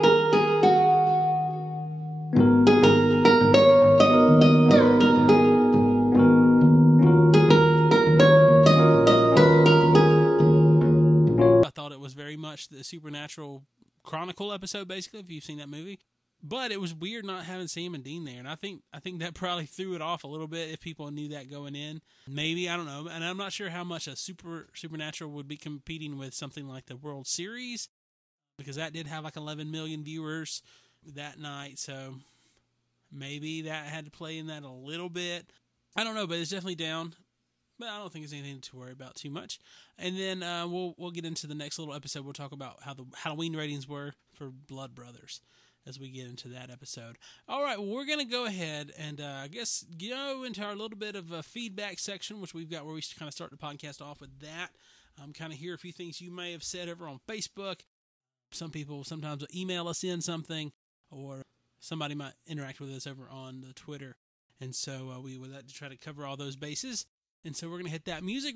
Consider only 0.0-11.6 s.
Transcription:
X:1
M:4/4
L:1/16
Q:"Swing 16ths" 1/4=103
K:G#dor
V:1 name="Nylon-string guitar"
A2 G2 F6 z6 | z2 G A3 A2 c3 d3 d2 | B2 A2 G8- G2 z2 | z2 G A3 A2 c3 d3 d2 |
B2 A2 G8- G2 z2 |]
V:2 name="Tine electric piano"
[D,CFAe]16 | [B,DFA]12 [B,DFA]2 z2 | [B,DFA]8- [B,DFA]2 [B,DFA]6 | [CEFA]12 [CEFA]2 z2 |
[CEFA]8- [CEFA]2 z4 [CEFc]2 |]
V:3 name="Fingered electric bass" clef=bass
z16 | G,,,3 G,,,3 z G,,,3 G,,,3 D,,3 | G,,,3 G,,,3 z G,,,3 G,,,3 D,,3 | D,,3 D,,3 z D,,3 D,,3 A,,,3 |
D,,3 D,,3 z D,,3 D,,3 A,,,3 |]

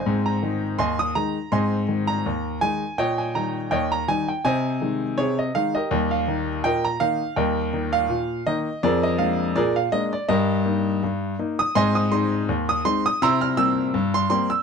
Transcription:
X:1
M:2/4
L:1/16
Q:"Swing 16ths" 1/4=82
K:Ab
V:1 name="Grand piano"
[cea] b3 [eac'] e' b2 | [eac']3 b3 a2 | [deg] a b2 [deg] b a g | [cea]4 [Ad] e f [GBe]- |
[GBe] f3 [Beg] b f2 | [Beg]3 f3 e2 | [AB=d] e f2 [ABd] f e d | [GBe]4 z3 e' |
[eac'] e' c'3 e' c' e' | [bc'=e'] f' e'3 c' c' e' |]
V:2 name="Grand piano" clef=bass
[A,,C]2 [E,A,E]2 E,,2 [E,A,E]2 | [A,,C]2 [E,A,E]2 E,,2 [E,A,E]2 | B,,2 [E,G,E]2 E,,2 [E,G,E]2 | C,2 [E,A,E]2 C,2 [E,A,E]2 |
[E,,G,]2 [E,B,E]2 B,,2 [E,B,E]2 | [E,,G,]2 [E,B,E]2 B,,2 [E,B,E]2 | F,,2 [A,B,=D]2 B,,2 [A,B,D]2 | G,,2 [B,E]2 G,,2 [B,E]2 |
[A,,C]2 [A,CE]2 E,,2 [A,CE]2 | [C,=E]2 [G,B,C]2 G,,2 [G,B,C]2 |]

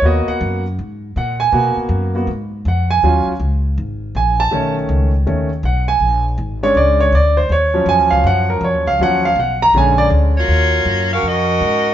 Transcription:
X:1
M:4/4
L:1/8
Q:"Swing" 1/4=161
K:Ebm
V:1 name="Grand piano"
e g2 z3 g a- | a z4 z g a- | a z4 z a =a- | =a z4 z ^f _a- |
a z2 ^c =d c d =c | d2 a f g B d f | g f g b a =d z2 | z8 |]
V:2 name="Grand piano"
[B,CG]3 z4 z | [B,CG]3 [B,CG] z4 | [G,DF] z6 z | [^D,=A,_D]3 z [^D,A,_D] z3 |
z3 [A,^C=D]3 z2 | z [F,G,D]6- [F,G,D] | [F,G,D] z3 [=D,A,^C]3 z | z8 |]
V:3 name="Saxophone section"
z8 | z8 | z8 | z8 |
z8 | z8 | z6 z [B,FG^c]- | [B,FG^c]3 [DGBf] [DGBe]4 |]
V:4 name="Upright bass" clef=bass
E,, z G,,2 A,,2 B,,2 | C, z G,,2 A,,2 F,,2 | E,, z D,,2 A,,,2 B,,,2 | =B,,,2 D,,2 ^D,,2 B,,,2 |
B,,,2 A,,,2 ^C,,2 =D,,2 | E,,2 (3F,, E,, D,, G,,2 (3F,, E,, D,, | E,,2 C,,2 B,,,2 =D,,2 | E,,2 G,,2 F,,2 A,,2 |]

